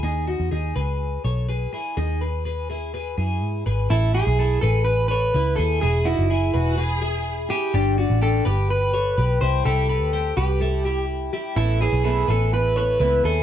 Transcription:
X:1
M:4/4
L:1/16
Q:1/4=125
K:Alyd
V:1 name="Clean electric guitar"
z16 | z16 | E2 G4 A2 B2 B4 A2 | G2 E6 z6 =G2- |
=G2 z2 A2 G2 B6 =c2 | A6 =G6 z4 | E2 G4 A2 B2 B4 A2 |]
V:2 name="Clean electric guitar"
[DG]2 [DF]2 [DG]2 [GB]4 [Ac]2 [GB]2 [EG]2 | [DG]2 [GB]2 [GB]2 [EG]2 [GB]2 [EG]4 [GB]2 | [EA]2 [EG]2 [EA]2 [GB]4 [Ac]2 [EB]2 [EG]2 | [EG]2 [DF]2 [EG]2 [GB]2 [GB]2 [EG]4 [EG]2 |
[=D=G]2 [DF]2 [DG]2 [GB]4 [Ac]2 [GB]2 [EG]2 | [E=G]2 [GB]2 [G=c]2 [GB]2 [EA]2 [EG]4 [EG]2 | [EA]2 [EG]2 [EA]2 [GB]4 [Ac]2 [EB]2 [EG]2 |]
V:3 name="Violin section"
z16 | z16 | z16 | z6 F2 G4- G z3 |
z16 | z16 | z16 |]
V:4 name="Twelve-string acoustic guitar"
z16 | z16 | z16 | z16 |
z16 | z16 | [A,,E,B,CE]2 [B,CE]2 [A,,E,B,CE]2 [B,CE]2 [E,B,CE]2 [B,CE]2 [A,,E,B,CE]2 [B,CE]2 |]
V:5 name="Picked electric bass" clef=bass
D,,3 E,, D,,2 C,,4 B,,,4 z2 | D,,8- D,,2 F,,2 G,,2 G,,,2 | A,,,3 B,,,3 A,,,6 C,,2 D,,2 | E,,,3 F,,,3 E,,,8 z2 |
=G,,,3 A,,,3 G,,,6 B,,,2 =C,,2 | =C,,3 =D,,3 C,,8 z2 | A,,,3 B,,,3 A,,,6 C,,2 D,,2 |]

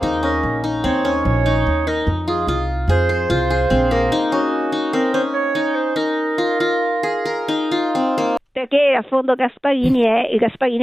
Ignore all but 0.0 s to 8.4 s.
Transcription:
X:1
M:5/4
L:1/8
Q:1/4=147
K:Ebdor
V:1 name="Clarinet"
z B2 z d2 d3 B | z A2 z c2 c3 B | z G3 B c d2 c B- | B8 z2 |]
V:2 name="Qanun"
E D2 E C D2 E2 E- | E F F2 A c F A C B, | E D2 E C D2 E2 E- | E F F2 A B E F C B, |]
V:3 name="Upright bass" clef=bass
E,,2 B,,,2 E,,2 B,,,2 E,,2 | F,,2 C,,2 F,,2 C,,2 B,,,2 | z8 z2 | z8 z2 |]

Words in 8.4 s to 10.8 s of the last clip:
Perché a fondo Gasparini, è, il Gasparini